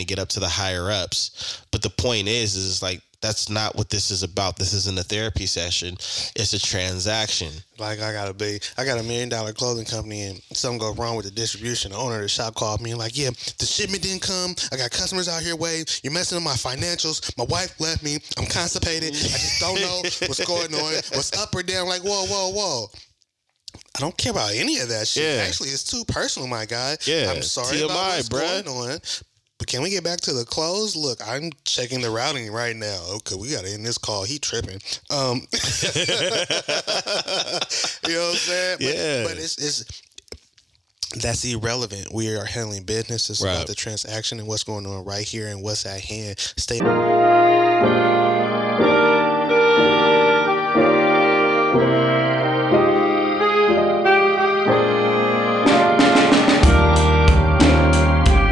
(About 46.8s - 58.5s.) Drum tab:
HH |------------|------------|------------|------------|
SD |------------|------------|------------|------------|
BD |------------|------------|------------|------------|

HH |------------|x-x-x-x-x-x-|
SD |------o-oooo|------o-----|
BD |------------|o---o-----o-|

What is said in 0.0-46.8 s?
get up to the higher ups. But the point is, is like that's not what this is about. This isn't a therapy session. It's a transaction. Like I got a big, I got a million dollar clothing company, and something go wrong with the distribution. The owner of the shop called me and like, yeah, the shipment didn't come. I got customers out here waiting. You're messing up my financials. My wife left me. I'm constipated. I just don't know what's going on. What's up or down? Like, whoa, whoa, whoa. I don't care about any of that shit. Yeah. Actually, it's too personal, my guy. Yeah, I'm sorry TMI, about what's bruh. going on. But can we get back to the close? Look, I'm checking the routing right now. Okay, we got to end this call. He tripping. Um, you know what I'm saying? But, Yeah. But it's it's that's irrelevant. We are handling business. It's Right. about the transaction and what's going on right here and what's at hand. Stay